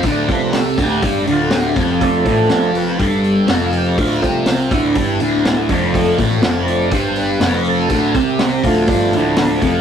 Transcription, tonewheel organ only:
X:1
M:4/4
L:1/8
Q:1/4=122
K:Ddor
V:1 name="Tonewheel organ"
d B A G2 F G z | A3 B A3 G | F3 E4 D- | D z2 d c B2 A- |
A G2 F2 E D z |]
V:2 name="Tonewheel organ"
z [F,A,D] z6 | [F,A,D]3 z4 z | z [F,A,D] z6 | [F,A,D]3 [F,A,D] z4 |
z3 [F,A,D]4- [F,A,D] |]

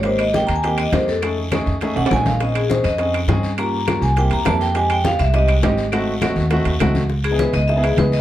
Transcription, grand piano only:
X:1
M:4/4
L:1/16
Q:1/4=204
K:Ab
V:1 name="Grand piano"
[B,CEG]3 z [B,CEG]3 z [B,CEG]3 z [B,CEG]3 z | [=A,^CE^G]3 z [A,CEG]3 z [A,CEG]3 z [A,CEG]3 z | [CDEA]3 z [CDEA]3 z [CDEA]3 z [CDEA]3 z | [B,DFG]3 z [B,DFG]3 z [B,C=EG]3 z [B,CEG]3 z |
[A,CEG]3 z [A,CEG]3 z [A,CEG]3 z [A,CEG]3 z | [=A,CE_G]3 z [A,CEG]3 z [A,CEG]3 z [A,CEG]3 z | [K:C#m] z3 [B,DEG]3 z2 [B,DEG] [B,DEG] [B,DEB] z [B,DEG]2 z2 |]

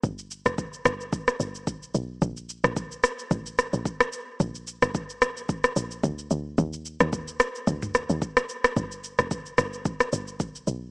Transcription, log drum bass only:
X:1
M:4/4
L:1/16
Q:"Swing 16ths" 1/4=110
K:Fmix
V:1 name="Log drum bass" clef=bass
G,,,3 F,,,3 G,,,4 G,,,2 =B,,,2 B,,,2 | B,,,3 B,,,3 z2 A,,,3 B,,, z4 | B,,,3 G,,,3 B,,,4 B,,,2 D,,2 D,,2 | E,,3 E,,3 z2 D,,3 E,, z4 |
G,,,3 F,,,3 G,,,4 G,,,2 =B,,,2 B,,,2 |]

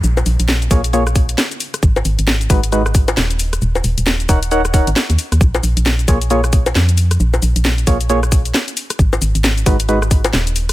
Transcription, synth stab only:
X:1
M:4/4
L:1/8
Q:"Swing 16ths" 1/4=134
K:Bbphr
V:1 name="Synth stab"
z3 [B,FAd] [B,FAd] z3 | z3 [A,EGc] [A,EGc] z3 | z3 [EBdg] [EBdg] [EBdg] z2 | z3 [B,FAd] [B,FAd] z3 |
z3 [B,FAd] [B,FAd] z3 | z3 [A,EGc] [A,EGc] z3 |]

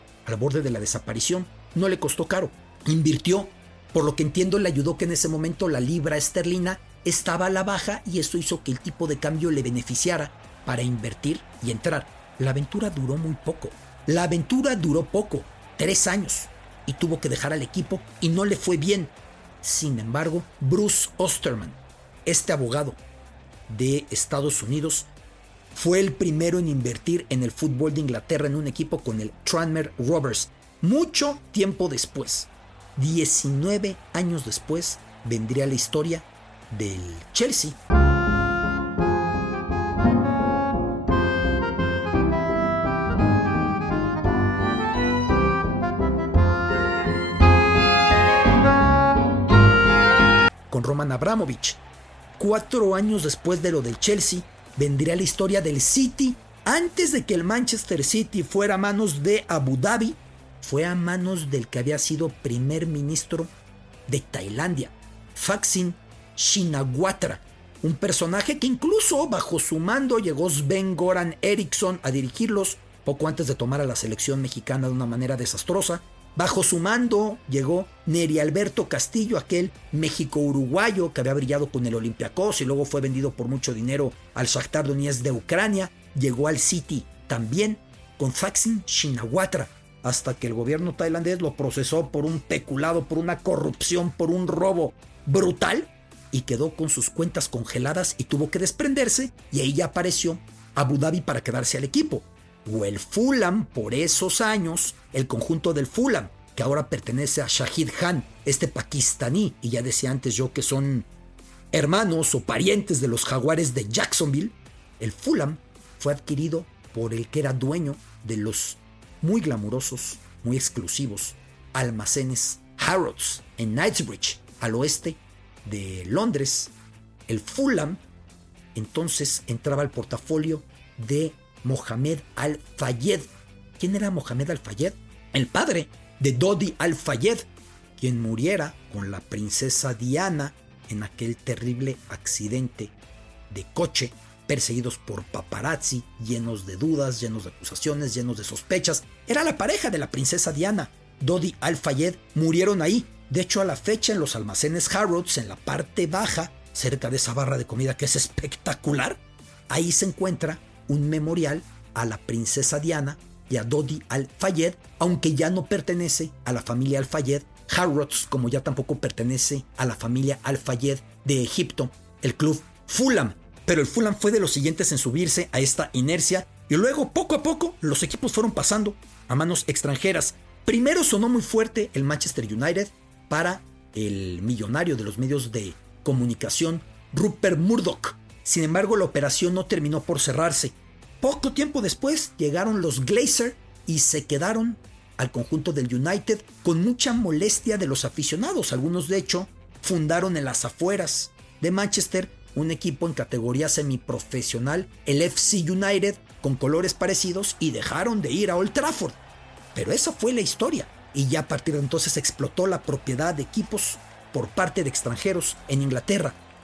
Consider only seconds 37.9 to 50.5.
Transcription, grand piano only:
X:1
M:3/4
L:1/16
Q:1/4=171
K:Fm
V:1 name="Grand piano" clef=bass
[D,,D,F,A,F]2 z2 [A,,,A,,D,F,A,F]2 z2 [D,,D,F,A,F]2 z2 | [F,,C,F,A,F]2 z2 [C,,C,F,A,F]2 z2 [F,,C,F,A,F]2 z/2 G,,,/2 A,,,/2 =A,,,/2 | [B,,,B,,D,B,CF]2 z2 [F,,,F,,D,B,CF]2 z2 [B,,,B,,D,B,CF]2 z2 | [F,,C,F,A,F]2 z2 [C,,C,F,A,F]2 z2 [F,,C,F,A,F]2 z2 |
[C,,C,=E,G,=E]2 z2 [G,,,G,,C,E,G,E]2 z2 [C,,C,E,G,E]2 z/2 F,,,/2 _G,,,/2 =G,,,/2 | [A,,,A,,C,E,A,E]2 z2 [E,,,E,,C,E,A,E]2 z2 [A,,,A,,C,E,A,E]2 z2 | [G,,,G,,=D,G,=B,F]2 z2 [=D,,D,G,B,F]2 z2 [G,,,G,,D,G,B,F]2 z2 | [C,,C,=E,G,CG]2 z2 [G,,,G,,E,G,CG]2 z2 [C,,C,E,G,CG]2 z2 |
[F,,F,A,CA]2 z2 [C,,C,F,A,CA]2 z2 [F,,F,A,CA]2 z2 | [F,,F,A,CA]2 z2 [C,,C,F,A,CA]2 z2 [F,,F,A,CA]2 z2 | [G,,,G,,D,G,B,G]2 z2 [D,,D,G,B,G]2 z2 [G,,,G,,D,G,B,G]2 z2 | [A,,,A,,C,F,A,F]2 z2 [A,,,A,,C,F,A,F]2 z2 [A,,,A,,C,F,A,F]2 z2 |]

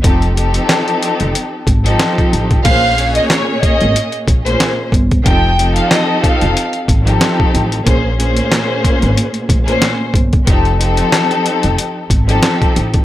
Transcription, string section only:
X:1
M:4/4
L:1/16
Q:"Swing 16ths" 1/4=92
K:Bbdor
V:1 name="String section"
[F,CEG=A]2 [F,CEGA]8 z [F,CEGA]4- [F,CEGA] | [B,,B,DAc]2 [B,,B,DAd]8 z [B,,B,DAc]3 z2 | [F,CEG=A]2 [F,CEGA]8 z [F,CEGA]4- [F,CEGA] | [B,,B,DAc]2 [B,,B,DAc]8 z [B,,B,DAc]3 z2 |
[F,CEG=A]2 [F,CEGA]8 z [F,CEGA]4- [F,CEGA] |]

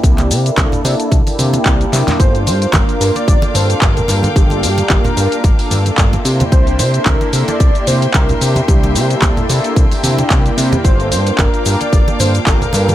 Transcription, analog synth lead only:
X:1
M:4/4
L:1/16
Q:"Swing 16ths" 1/4=111
K:Gdor
V:1 name="Analog synth lead"
z16 | c2 c2 B3 d3 c2 B4 | G8 z8 | c2 c2 B3 d3 c2 B4 |
G8 z8 | c2 c2 B3 d3 c2 B4 |]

